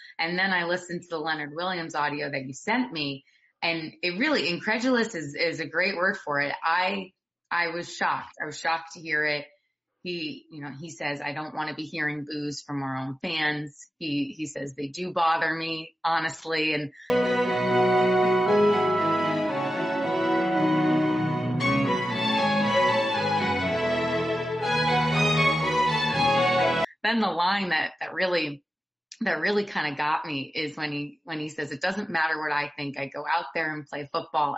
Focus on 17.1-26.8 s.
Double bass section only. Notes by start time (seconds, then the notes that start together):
Already playing: B1
17.48 B1
17.98 B1
18.47 G#1
19.49 A1
20.02 B1
21.61 C#2
21.86 B1
22.12 A1
22.38 G#1
22.64 B1
22.89 A1
23.14 G#1
23.40 F#1
23.65 E1
24.64 D#2
26.14 E1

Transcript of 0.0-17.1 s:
And then I listened to the Leonard Williams audio that you sent me and it really incredulous is, is a great word for it. I, I was shocked. I was shocked to hear it. He, you know, he says, I don't want to be hearing boos from our own fans. He, he says they do bother me, honestly. And